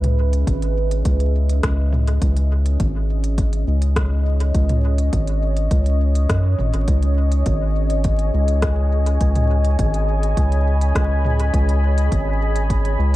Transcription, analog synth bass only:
Already playing: C#2
0.47 G#1
1.05 C#2
1.64 C#2
2.22 C#2
2.80 G#1
3.67 C#2
4.54 C#2
5.13 G#1
5.71 C#2
6.30 F#2
6.59 G#1
6.74 G#1
6.88 C#2
7.46 G#1
8.34 C#2
9.21 C#2
9.79 G#1
10.37 C#2
10.95 C#2
11.54 C#2
12.12 G#1
12.99 C#2

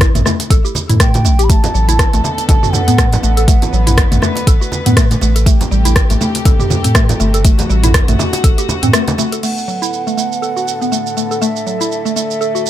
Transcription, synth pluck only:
0.15 A3
0.25 A3
0.50 A4
0.65 G4
0.89 E4
1.00 A3
1.25 A3
1.39 G4
1.50 A3
1.74 F#3
1.88 E4
2.13 A3
2.24 A3
2.49 A4
2.63 F#4
2.88 B3
2.98 A3
3.23 A3
3.37 A4
3.48 A3
3.73 F#3
3.87 E4
4.12 A3
4.22 A3
4.47 A4
4.61 F#4
4.86 B3
4.97 A3
5.22 A3
5.36 A4
5.46 A3
5.71 G3
5.85 E4
6.10 A3
6.21 A3
6.45 A4
6.60 G4
6.84 C4
6.95 A3
7.20 A3
7.34 A4
7.45 A3
7.70 G3
7.84 E4
8.08 A3
8.19 A3
8.44 A4
8.58 G4
8.83 C4
8.94 A3
9.18 A3
9.33 A4
9.43 A3
9.68 F#3
9.82 E4
10.07 A3
10.17 A3
10.42 A4
10.56 F#4
10.81 B3
10.92 A3
11.17 A3
11.31 A4
11.42 A3
11.67 F#3
11.81 E4
12.05 A3
12.16 A3
12.41 A4
12.55 F#4

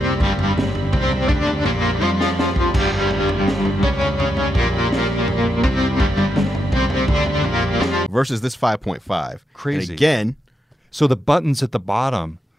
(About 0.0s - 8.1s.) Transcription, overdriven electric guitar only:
Already playing: C3 C4
0.21 G2 G3
0.57 G2
0.93 C3 C4
1.28 D3 D4
1.66 A#2 A#3
2.01 F3 F4
2.75 G2 G3
3.83 C#3 C#4
4.54 A#2 A#3
5.63 C3 C4
6.00 G2 G3
6.37 G2
6.73 C3 C4
7.09 D3 D4
7.44 A#2 A#3
7.81 F3 F4

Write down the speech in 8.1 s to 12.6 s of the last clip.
Versus this 5.5. Crazy. And again, So the buttons at the bottom